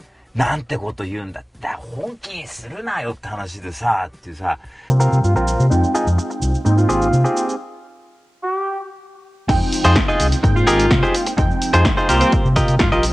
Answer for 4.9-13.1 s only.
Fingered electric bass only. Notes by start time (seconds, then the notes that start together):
4.90 C3
5.12 C3
5.24 G2
5.36 A#1
5.60 C3
5.71 F2
6.07 F2
6.42 C2
6.66 G#2
6.89 G#1
7.13 C3
9.49 F2
9.85 F2
10.20 C2
10.44 G#2
10.67 G#1
10.91 C3
11.38 F2
11.74 F2
12.09 C2
12.45 C3
12.69 C3
12.80 G2
12.92 A#1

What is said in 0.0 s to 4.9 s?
なんてこと言うんだ。だ本気にするなよって話でさ、ってさ、